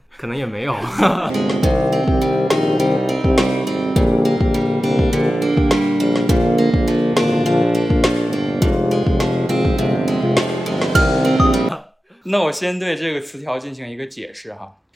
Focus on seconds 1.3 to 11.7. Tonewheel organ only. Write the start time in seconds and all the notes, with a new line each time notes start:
1.63 D#3 C4 G4
2.08 D#3 C4 G4
2.50 D#3 C4 G4
2.79 D#3 C4 G4
3.24 D#3 C4 G4
3.96 D3 A#3 G4
4.40 D3 A#3 G4
4.83 D3 A#3 G4
5.12 D3 A#3 G4
5.57 D3 A#3 G4
6.29 D3 A#3 F4
6.74 D3 A#3 F4
7.16 D3 A#3 F4
7.45 D3 A#3 F4
7.90 D3 A#3 F4
8.62 C3 G#3 F4
9.06 C3 G#3 F4
9.49 C3 G#3 F4
9.78 C3 G#3 F4
10.23 C3 G#3 F4
10.95 D#3 C4 G4
11.40 D#3 C4 G4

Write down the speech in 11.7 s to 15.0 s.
那我先对这个词条进行一个解释哈。